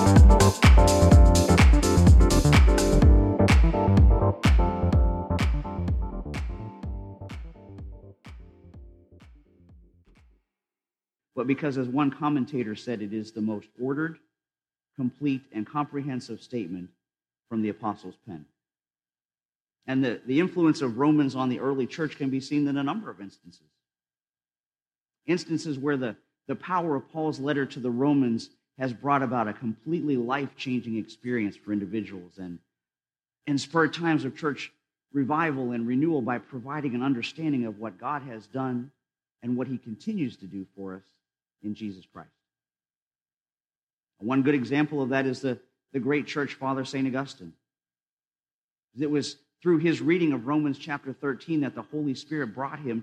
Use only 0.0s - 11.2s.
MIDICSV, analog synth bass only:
0, 0, Header, 1, 2, 480
1, 0, Start_track
1, 0, Tempo, 476190
1, 1125, Time_signature, 4, 2, 24, 8
1, 11275, End_track
2, 0, Start_track
2, 0, Title_t, "Analog synth bass"
2, 0, Program_c, 0, 38
2, 58, Note_on_c, 0, 43, 98
2, 342, Note_off_c, 0, 43, 0
2, 404, Note_on_c, 0, 43, 85
2, 490, Note_off_c, 0, 43, 0
2, 778, Note_on_c, 0, 41, 100
2, 876, Note_off_c, 0, 41, 0
2, 883, Note_on_c, 0, 41, 44
2, 993, Note_off_c, 0, 41, 0
2, 1021, Note_on_c, 0, 41, 78
2, 1086, Note_off_c, 0, 41, 0
2, 1125, Note_on_c, 0, 41, 100
2, 1420, Note_off_c, 0, 41, 0
2, 1504, Note_on_c, 0, 41, 89
2, 1568, Note_off_c, 0, 41, 0
2, 1742, Note_on_c, 0, 50, 102
2, 1807, Note_off_c, 0, 50, 0
2, 1846, Note_on_c, 0, 41, 42
2, 1955, Note_off_c, 0, 41, 0
2, 1981, Note_on_c, 0, 41, 101
2, 2263, Note_off_c, 0, 41, 0
2, 2327, Note_on_c, 0, 29, 85
2, 2412, Note_off_c, 0, 29, 0
2, 2462, Note_on_c, 0, 38, 99
2, 2601, Note_off_c, 0, 38, 0
2, 2806, Note_on_c, 0, 29, 42
2, 2914, Note_off_c, 0, 29, 0
2, 2942, Note_on_c, 0, 29, 79
2, 3007, Note_off_c, 0, 29, 0
2, 3044, Note_on_c, 0, 43, 97
2, 3340, Note_off_c, 0, 43, 0
2, 3424, Note_on_c, 0, 43, 89
2, 3488, Note_off_c, 0, 43, 0
2, 3663, Note_on_c, 0, 52, 100
2, 3727, Note_off_c, 0, 52, 0
2, 3767, Note_on_c, 0, 43, 43
2, 3875, Note_off_c, 0, 43, 0
2, 3902, Note_on_c, 0, 43, 99
2, 4184, Note_off_c, 0, 43, 0
2, 4246, Note_on_c, 0, 43, 83
2, 4331, Note_off_c, 0, 43, 0
2, 4622, Note_on_c, 0, 41, 98
2, 4721, Note_off_c, 0, 41, 0
2, 4727, Note_on_c, 0, 41, 43
2, 4835, Note_off_c, 0, 41, 0
2, 4860, Note_on_c, 0, 41, 78
2, 4926, Note_off_c, 0, 41, 0
2, 4965, Note_on_c, 0, 41, 100
2, 5261, Note_off_c, 0, 41, 0
2, 5339, Note_on_c, 0, 41, 95
2, 5406, Note_off_c, 0, 41, 0
2, 5581, Note_on_c, 0, 50, 102
2, 5646, Note_off_c, 0, 50, 0
2, 5686, Note_on_c, 0, 41, 41
2, 5794, Note_off_c, 0, 41, 0
2, 5823, Note_on_c, 0, 41, 98
2, 6104, Note_off_c, 0, 41, 0
2, 6163, Note_on_c, 0, 29, 88
2, 6250, Note_off_c, 0, 29, 0
2, 6300, Note_on_c, 0, 38, 97
2, 6440, Note_off_c, 0, 38, 0
2, 6541, Note_on_c, 0, 41, 88
2, 6606, Note_off_c, 0, 41, 0
2, 6643, Note_on_c, 0, 45, 100
2, 6730, Note_off_c, 0, 45, 0
2, 6885, Note_on_c, 0, 43, 97
2, 7180, Note_off_c, 0, 43, 0
2, 7261, Note_on_c, 0, 43, 92
2, 7326, Note_off_c, 0, 43, 0
2, 7502, Note_on_c, 0, 52, 100
2, 7567, Note_off_c, 0, 52, 0
2, 7604, Note_on_c, 0, 43, 43
2, 7714, Note_off_c, 0, 43, 0
2, 7743, Note_on_c, 0, 43, 97
2, 8024, Note_off_c, 0, 43, 0
2, 8088, Note_on_c, 0, 43, 80
2, 8172, Note_off_c, 0, 43, 0
2, 8460, Note_on_c, 0, 41, 99
2, 8562, Note_off_c, 0, 41, 0
2, 8568, Note_on_c, 0, 41, 42
2, 8675, Note_off_c, 0, 41, 0
2, 8703, Note_on_c, 0, 41, 76
2, 8767, Note_off_c, 0, 41, 0
2, 8806, Note_on_c, 0, 41, 100
2, 9101, Note_off_c, 0, 41, 0
2, 9185, Note_on_c, 0, 41, 93
2, 9249, Note_off_c, 0, 41, 0
2, 9425, Note_on_c, 0, 50, 100
2, 9489, Note_off_c, 0, 50, 0
2, 9532, Note_on_c, 0, 41, 43
2, 9637, Note_off_c, 0, 41, 0
2, 9667, Note_on_c, 0, 41, 96
2, 9946, Note_off_c, 0, 41, 0
2, 10007, Note_on_c, 0, 41, 80
2, 10092, Note_off_c, 0, 41, 0
2, 10142, Note_on_c, 0, 29, 104
2, 10207, Note_off_c, 0, 29, 0
2, 11275, End_track
0, 0, End_of_file